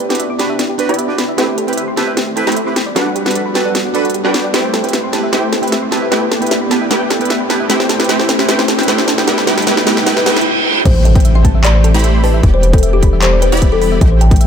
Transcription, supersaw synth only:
0.00 0.87 B3 medium
0.00 0.87 E4 medium
0.00 0.87 G4 medium
0.00 0.87 D5 medium
0.00 0.87 G5 medium
0.89 1.36 B3 medium
0.89 1.36 E4 medium
0.89 1.36 G4 medium
0.89 1.36 D5 medium
0.89 1.36 B5 loud
1.38 2.45 A3 medium
1.38 2.45 E4 medium
1.38 2.45 G4 medium
1.38 2.45 C5 medium
1.38 2.45 G5 medium
2.47 2.75 A3 medium
2.47 2.75 E4 medium
2.47 2.75 G4 medium
2.47 2.75 C5 medium
2.47 2.75 B5 loud
2.96 4.02 G3 medium
2.96 4.02 D4 medium
2.96 4.02 F#4 medium
2.96 4.02 B4 medium
2.96 4.02 F#5 medium
4.25 4.52 G3 medium
4.25 4.52 D4 medium
4.25 4.52 F#4 medium
4.25 4.52 B4 medium
4.25 4.52 G5 medium
4.54 5.31 A3 medium
4.54 5.31 E4 medium
4.54 5.31 G4 medium
4.54 5.31 C5 medium
4.54 5.31 G5 medium
5.33 6.10 A3 medium
5.33 6.10 E4 medium
5.33 6.10 G4 medium
5.33 6.10 C5 medium
5.33 6.10 G5 medium
6.12 6.89 A3 medium
6.12 6.89 E4 medium
6.12 6.89 G4 medium
6.12 6.89 B4 medium
6.12 6.89 G5 medium
6.91 7.68 A3 medium
6.91 7.68 E4 medium
6.91 7.68 G4 medium
6.91 7.68 B4 medium
6.91 7.68 G5 medium
7.70 8.08 A3 medium
7.70 8.08 E4 medium
7.70 8.08 G4 medium
7.70 8.08 C5 medium
7.70 8.08 G5 medium
8.09 8.47 A3 medium
8.09 8.47 E4 medium
8.09 8.47 G4 medium
8.09 8.47 C5 medium
8.09 8.47 G5 medium
8.48 8.87 A3 medium
8.48 8.87 E4 medium
8.48 8.87 G4 medium
8.48 8.87 C5 medium
8.48 8.87 G5 medium
8.88 9.26 A3 medium
8.88 9.26 E4 medium
8.88 9.26 G4 medium
8.88 9.26 C5 medium
8.88 9.26 G5 medium
9.27 9.46 A3 medium
9.27 9.46 E4 medium
9.27 9.46 G4 medium
9.27 9.46 B4 medium
9.27 9.46 G5 medium
9.47 9.65 A3 medium
9.47 9.65 E4 medium
9.47 9.65 G4 medium
9.47 9.65 B4 medium
9.47 9.65 G5 medium
9.67 9.85 A3 medium
9.67 9.85 E4 medium
9.67 9.85 G4 medium
9.67 9.85 B4 medium
9.67 9.85 G5 medium
9.87 10.05 A3 medium
9.87 10.05 E4 medium
9.87 10.05 G4 medium
9.87 10.05 B4 medium
9.87 10.05 G5 medium
10.06 10.25 A3 medium
10.06 10.25 E4 medium
10.06 10.25 G4 medium
10.06 10.25 B4 medium
10.06 10.25 G5 medium
10.26 10.44 A3 medium
10.26 10.44 E4 medium
10.26 10.44 G4 medium
10.26 10.44 B4 medium
10.26 10.44 G5 medium
10.85 11.92 A3 medium
10.85 11.92 E4 medium
10.85 11.92 G4 medium
10.85 11.92 C5 medium
10.85 11.92 G5 medium
11.94 12.41 A3 medium
11.94 12.41 E4 medium
11.94 12.41 G4 medium
11.94 12.41 C5 medium
11.94 12.41 B5 loud
12.43 13.50 B3 medium
12.43 13.50 E4 medium
12.43 13.50 G4 medium
12.43 13.50 D5 medium
12.43 13.50 G5 medium
13.52 13.99 B3 medium
13.52 13.99 E4 medium
13.52 13.99 G4 medium
13.52 13.99 D5 medium
13.52 13.99 B5 loud
14.01 14.47 A3 medium
14.01 14.47 E4 medium
14.01 14.47 G4 medium
14.01 14.47 G5 medium

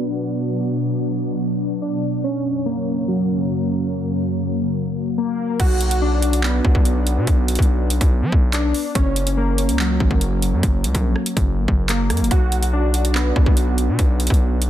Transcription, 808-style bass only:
5.60 6.61 B1 loud
6.65 6.74 B1 loud
6.75 7.18 B1 loud
7.17 7.27 B2 loud
7.27 7.58 B1 loud
7.59 7.99 B1 loud
8.01 8.23 B1 loud
8.22 8.32 F#3 loud
8.32 8.73 B1 loud
8.95 9.70 F#1 loud
9.69 9.99 C#2 loud
10.00 10.10 F#1 loud
10.11 10.54 F#1 loud
10.53 10.63 F#2 loud
10.63 10.86 F#1 loud
10.84 10.94 C#2 loud
10.95 11.15 A#1 loud
11.37 11.59 F#1 loud
11.58 11.68 G1 loud
11.68 12.12 F#1 loud
12.10 12.22 F#2 loud
12.21 12.30 F#1 loud
12.31 13.32 B1 loud
13.36 13.46 B1 loud
13.46 13.90 B1 loud
13.88 13.98 B2 medium
13.99 14.29 B1 loud
14.30 14.69 B1 loud

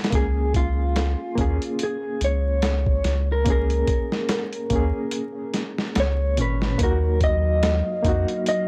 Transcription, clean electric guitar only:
0.15 0.56 G#4 medium
0.56 1.84 F4 medium
1.83 2.21 G#4 medium
2.24 3.32 C#5 medium
3.32 3.49 A#4 medium
3.52 6.00 A#4 medium
6.00 6.41 C#5 medium
6.42 6.83 B4 medium
6.83 7.20 A#4 medium
7.24 8.47 D#5 loud
8.48 8.68 D#5 medium

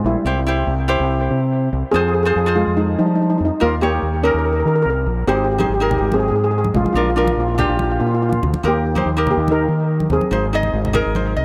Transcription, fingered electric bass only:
0.04 0.14 A#1 medium
0.25 0.63 C2 loud
0.67 0.96 C2 loud
1.00 1.27 C2 medium
1.31 1.68 C3 medium
1.73 1.82 C2 loud
1.94 2.31 F2 loud
2.36 2.64 F2 medium
2.67 2.95 F2 medium
2.99 3.36 F3 medium
3.40 3.50 F2 medium
3.62 3.99 D#2 loud
4.02 4.31 D#2 medium
4.34 4.62 D#2 medium
4.65 4.84 D#3 medium
4.85 5.05 C2 medium
5.06 5.26 A#1 medium
5.27 5.65 G#1 loud
5.69 5.98 G#1 medium
6.00 6.29 G#1 medium
6.31 6.70 G#2 medium
6.74 6.84 A1 medium
6.94 7.33 A#1 loud
7.37 7.66 A#1 medium
7.69 7.97 A#1 medium
8.01 8.38 A#2 medium
8.43 8.52 D2 medium
8.64 9.01 D#2 loud
9.06 9.34 D#2 medium
9.37 9.65 D#2 medium
9.68 10.06 D#3 medium
10.10 10.20 D#2 medium
10.31 10.69 G#1 loud
10.73 11.02 G#1 medium
11.06 11.34 G#1 medium
11.37 11.45 C2 medium

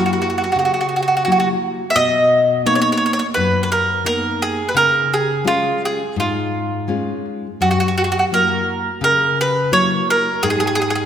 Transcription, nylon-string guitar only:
0.00 0.44 F#3 soft
0.00 0.45 A#3 soft
0.00 0.45 E4 soft
0.56 1.24 C#3 medium
1.27 1.82 F#3 soft
1.27 1.83 A#3 soft
1.27 1.83 E4 soft
1.96 2.63 B2 medium
2.66 3.21 A#3 soft
2.66 3.21 B3 soft
2.66 3.21 D#4 soft
3.37 4.04 F#2 medium
4.04 4.61 A#3 soft
4.04 4.61 B3 soft
4.04 4.61 D#4 soft
4.75 5.43 C#3 medium
5.44 6.02 G#3 soft
5.44 6.02 C#4 soft
5.44 6.02 F4 soft
6.16 6.86 G#2 medium
6.88 7.46 G#3 soft
6.88 7.46 C#4 soft
6.88 7.46 F4 soft
7.61 8.29 F#2 soft
8.32 8.88 F#3 soft
8.32 8.89 A#3 soft
8.32 8.89 E4 soft
9.01 9.70 C#3 soft
9.71 10.28 F#3 soft
9.71 10.28 A#3 soft
9.71 10.28 E4 soft
10.43 11.05 G#2 medium

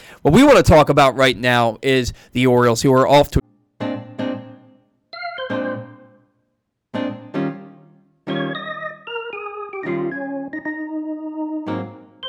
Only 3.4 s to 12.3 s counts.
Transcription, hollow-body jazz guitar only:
3.80 3.92 A#2 medium
3.80 3.93 G#3 medium
3.80 3.93 C4 medium
3.80 3.93 D4 medium
4.19 4.31 A#2 medium
4.19 4.31 G#3 medium
4.19 4.32 C4 medium
4.19 4.31 D4 medium
5.50 5.73 A#2 medium
5.50 5.73 G#3 medium
5.50 5.74 C4 medium
5.50 5.74 D4 medium
6.94 7.07 A#2 medium
6.94 7.07 G#3 medium
6.94 7.07 C4 medium
6.94 7.08 D4 medium
7.34 7.46 D#3 medium
7.34 7.47 G3 medium
7.34 7.47 C#4 medium
7.34 7.47 F4 medium
8.27 8.50 D#3 medium
8.27 8.50 G3 medium
8.27 8.50 C#4 medium
8.27 8.50 F4 medium
9.85 10.08 D#3 soft
9.85 10.08 G3 soft
9.85 10.09 C#4 soft
9.85 10.08 F4 medium
11.67 11.80 G#2 medium
11.67 11.80 F#3 medium
11.67 11.80 A#3 medium
11.67 11.80 C4 medium

